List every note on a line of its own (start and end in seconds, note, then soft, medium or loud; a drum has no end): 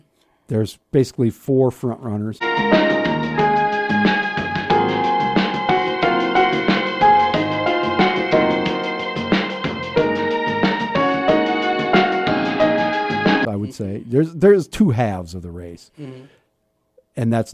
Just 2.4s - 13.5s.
2.40 2.72 G#3 medium
2.40 2.73 C#4 medium
2.40 2.69 F4 medium
2.40 4.72 F#4 medium
2.40 3.35 A#4 medium
2.40 4.72 F5 loud
2.40 4.72 F#5 loud
2.40 3.35 A#5 loud
2.40 closed hi-hat medium
2.57 2.71 C#2 medium
2.57 closed hi-hat medium
2.57 high conga medium
2.71 3.02 G#3 medium
2.71 3.02 C#4 soft
2.71 3.35 D#4 medium
2.71 3.02 F4 medium
2.71 3.40 D#5 medium
2.71 snare loud
2.71 muted conga soft
2.90 closed hi-hat medium
2.90 high conga medium
3.04 3.63 D#2 medium
3.04 kick loud
3.04 closed hi-hat medium
3.04 muted conga soft
3.04 low conga medium
3.23 closed hi-hat medium
3.23 high conga medium
3.37 4.34 G#3 medium
3.37 4.67 G#4 medium
3.37 4.33 G#4 medium
3.37 4.67 G#5 medium
3.37 kick medium
3.37 closed hi-hat medium
3.37 muted conga soft
3.57 closed hi-hat medium
3.72 muted fingered electric bass stroke soft
3.72 closed hi-hat medium
3.89 4.03 G#2 medium
3.89 closed hi-hat medium
3.89 high conga medium
4.05 snare loud
4.05 muted conga soft
4.23 closed hi-hat soft
4.37 4.66 F#1 medium
4.37 kick medium
4.37 closed hi-hat medium
4.37 muted conga soft
4.37 high conga medium
4.37 low conga medium
4.56 kick medium
4.56 snare soft
4.56 closed hi-hat medium
4.70 4.99 G#1 loud
4.70 5.65 F#3 medium
4.70 5.65 A#3 soft
4.70 5.65 C4 medium
4.70 5.65 F4 medium
4.70 5.65 G#4 medium
4.70 9.93 C5 medium
4.70 5.72 G#5 loud
4.70 9.93 C6 medium
4.70 kick loud
4.70 closed hi-hat medium
4.70 muted conga soft
4.70 low conga medium
4.88 snare soft
4.88 closed hi-hat medium
4.88 high conga soft
5.03 closed hi-hat medium
5.03 muted conga soft
5.20 5.34 C2 medium
5.20 closed hi-hat medium
5.20 high conga medium
5.36 snare loud
5.54 closed hi-hat medium
5.54 high conga medium
5.69 6.00 F#4 medium
5.69 6.03 F#5 loud
5.69 kick loud
5.69 open hi-hat medium
5.69 muted conga soft
5.69 low conga medium
5.87 closed hi-hat medium
5.87 high conga medium
6.02 6.32 F#3 medium
6.02 6.32 A#3 soft
6.02 6.32 C4 soft
6.02 6.32 F4 medium
6.02 6.36 F5 medium
6.02 kick medium
6.02 closed hi-hat medium
6.02 muted conga soft
6.20 closed hi-hat medium
6.35 6.97 F#4 medium
6.35 7.03 F#5 loud
6.35 closed hi-hat medium
6.35 muted conga soft
6.52 closed hi-hat medium
6.52 high conga medium
6.67 snare loud
6.67 muted conga soft
6.86 closed hi-hat soft
7.01 7.30 F#1 medium
7.01 7.32 G#4 medium
7.01 7.32 G#5 medium
7.01 closed hi-hat medium
7.01 muted conga soft
7.01 high conga medium
7.01 low conga medium
7.19 closed hi-hat medium
7.33 7.62 G#1 loud
7.33 7.65 D#4 medium
7.33 7.68 D#5 medium
7.33 kick loud
7.33 closed hi-hat medium
7.33 low conga medium
7.51 closed hi-hat soft
7.51 high conga soft
7.66 7.97 F4 medium
7.66 8.00 F5 medium
7.66 closed hi-hat medium
7.66 muted conga soft
7.83 7.98 F#1 medium
7.83 closed hi-hat medium
7.83 high conga medium
7.99 8.31 F#4 medium
7.99 8.33 F#5 loud
7.99 snare loud
8.16 closed hi-hat medium
8.16 high conga medium
8.31 8.61 F1 medium
8.31 9.93 F#3 medium
8.31 9.93 A#3 medium
8.31 9.93 C4 medium
8.31 9.60 D#4 medium
8.31 9.93 F4 medium
8.31 9.60 D#5 medium
8.31 kick loud
8.31 closed hi-hat medium
8.31 low conga medium
8.50 closed hi-hat medium
8.50 high conga medium
8.65 kick medium
8.65 closed hi-hat medium
8.65 muted conga soft
8.84 closed hi-hat medium
8.99 muted fingered electric bass stroke soft
8.99 closed hi-hat medium
9.16 9.30 F#1 medium
9.16 closed hi-hat medium
9.16 high conga medium
9.31 snare loud
9.31 muted conga soft
9.50 closed hi-hat soft
9.64 9.93 F1 medium
9.64 kick medium
9.64 closed hi-hat medium
9.64 muted conga soft
9.64 high conga medium
9.64 low conga medium
9.83 closed hi-hat medium
9.96 10.26 F#1 loud
9.96 10.91 G#3 medium
9.96 10.92 A#3 medium
9.96 10.92 D#4 medium
9.96 10.98 A#4 medium
9.96 10.93 A#4 medium
9.96 10.93 A#5 medium
9.96 kick loud
9.96 closed hi-hat medium
9.96 low conga medium
10.14 snare soft
10.14 closed hi-hat medium
10.14 high conga soft
10.30 closed hi-hat medium
10.47 10.61 G#1 medium
10.47 closed hi-hat medium
10.47 high conga medium
10.63 snare loud
10.80 closed hi-hat medium
10.80 high conga medium
10.95 11.27 C#4 medium
10.95 12.24 F#4 medium
10.95 11.26 C#5 medium
10.95 12.24 F#5 loud
10.95 kick loud
10.95 open hi-hat medium
10.95 low conga medium
11.14 closed hi-hat medium
11.14 high conga medium
11.28 11.58 G#3 medium
11.28 11.58 A#3 soft
11.28 11.91 D#4 medium
11.28 11.96 D#5 loud
11.28 kick medium
11.28 closed hi-hat medium
11.46 closed hi-hat medium
11.62 closed hi-hat medium
11.79 closed hi-hat medium
11.79 high conga medium
11.93 12.56 F#4 medium
11.93 12.62 F5 loud
11.93 snare loud
12.12 closed hi-hat medium
12.27 12.56 A#1 loud
12.27 13.22 G#3 medium
12.27 13.22 C4 soft
12.27 13.22 C#4 soft
12.27 12.60 D#4 medium
12.27 13.45 G#4 medium
12.27 13.45 G#5 medium
12.27 kick loud
12.27 crash medium
12.27 muted conga soft
12.27 high conga medium
12.27 low conga medium
12.45 snare soft
12.45 closed hi-hat medium
12.60 12.89 A#1 loud
12.60 13.24 D#4 medium
12.60 13.45 D#5 medium
12.60 closed hi-hat medium
12.60 muted conga soft
12.60 low conga medium
12.78 snare soft
12.78 closed hi-hat soft
12.78 high conga soft
12.93 closed hi-hat medium
13.10 13.24 G#1 medium
13.10 closed hi-hat medium
13.10 high conga medium
13.25 13.45 G#3 soft
13.25 13.45 C4 soft
13.25 13.45 C#4 soft
13.25 13.45 D#4 medium
13.25 snare loud
13.25 muted conga soft